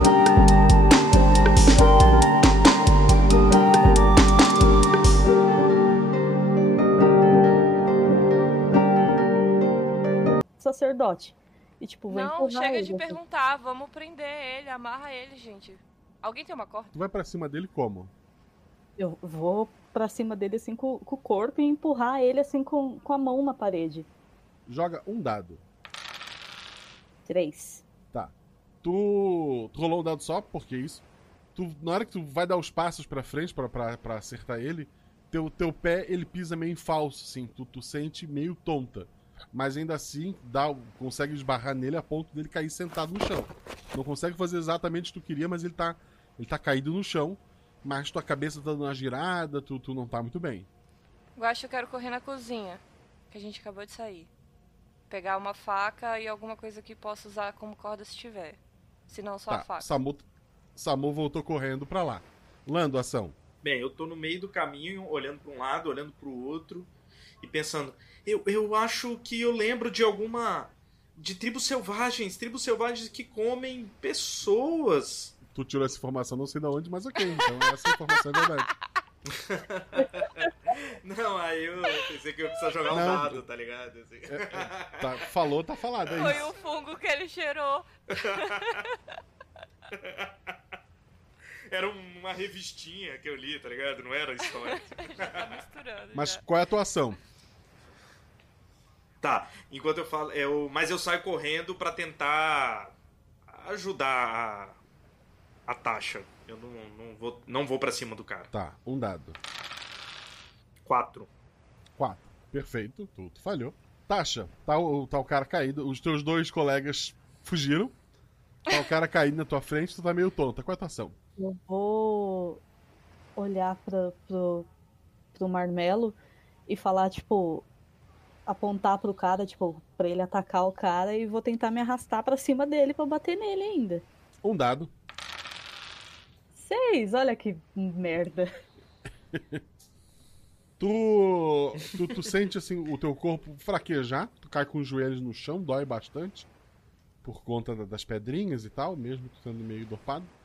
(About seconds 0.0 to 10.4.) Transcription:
<<
  \new Staff \with { instrumentName = "Flute" } { \time 4/4 \key g \minor \tempo 4 = 138 bes''4 a''2. | c'''4 bes''2 g''8 a''8 | bes''4 d'''2. | r1 |
r1 | r1 | }
  \new Staff \with { instrumentName = "Harp" } { \time 4/4 \key g \minor g''8 a''8 bes''4 c'''4 bes''4 | g''8 a''8 bes''4 c'''4 d'''8 ees'''8 | g''8 a''8 bes''4 c'''4 bes''4 | g'8 a'8 bes'4 c''4 d''8 ees''8 |
g'8 a'8 bes'4 c''4 bes'4 | g'8 a'8 bes'4 c''4 d''8 ees''8 | }
  \new Staff \with { instrumentName = "Grand piano" } { \time 4/4 \key g \minor <g d' bes'>8. <g d' bes'>4. r16 <g d' c''>4~ <g d' c''>16 r16 | <g d' bes'>8. <g d' bes'>4.~ <g d' bes'>16 r4 <g d' bes'>8 | <g d' bes'>8. <g d' bes'>4. r16 <g d' bes'>4~ <g d' bes'>16 r16 | <g d' bes'>8. <g d' g'>4.~ <g d' g'>16 r4 <g d' bes'>8 |
<g d' bes'>8. <g d' bes'>4. r16 <g d' c''>4~ <g d' c''>16 r16 | <g d' bes'>8. <g d' bes'>4.~ <g d' bes'>16 r4 <g d' bes'>8 | }
  \new Staff \with { instrumentName = "Analog synth pad" } { \clef bass \time 4/4 \key g \minor << { g'1~ | g'1~ | g'1 | g'1~ |
g'1~ | g'1 | } \\ { <d g bes>1 | <d g bes>1~ | <d g bes>1 | <d g bes>1~ |
<d g bes>1~ | <d g bes>1 | } >> }
  \new Staff \with { instrumentName = "808-style bass" } { \clef bass \time 4/4 \key g \minor r8. g,,8. g,,8 r8 g,,4 g,,8 | g,,8 bes,,8 r8 g,,8 r8 g,,8 g,,4 | r8. g,,8. g,,8 r8 g,,8 r8 g,,8 | r1 |
r1 | r1 | }
  \new DrumStaff \with { instrumentName = "Drums" } \drummode { \time 4/4 hh8 <hh ss>8 hh8 hh8 <hc hh sn>8 hh8 hh16 ss16 hho16 sn16 | hh8 hh8 hh8 <hc hh sn>8 <hc hh sn>8 hh8 hh8 hh8 | hh8 <hh ss>8 hh8 <hc hh sn>16 hh16 <hc hh sn>32 hh32 hh32 hh32 hh8 hh16 ss16 hho8 | r4 r4 r4 r4 |
r4 r4 r4 r4 | r4 r4 r4 r4 | }
>>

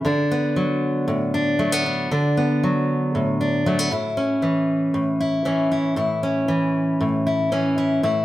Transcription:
\new Staff \with { instrumentName = "Steel-string acoustic guitar" } { \time 4/4 \key a \major \tempo 4 = 116 << { d'8 b2 d'8 a16 b16 d'8 | d'8 b2 d'8 a16 b16 e'8 | cis'2 e'8 cis'8 e'8 e'8 | cis'2 e'8 cis'8 e'8 e'8 | } \\ { d4 fis4 a,4 fis4 | d4 fis4 a,4 fis8 a,8~ | a,8 e4 a,4 e4 a,8~ | a,8 e4 a,4 e4 a,8 | } >> }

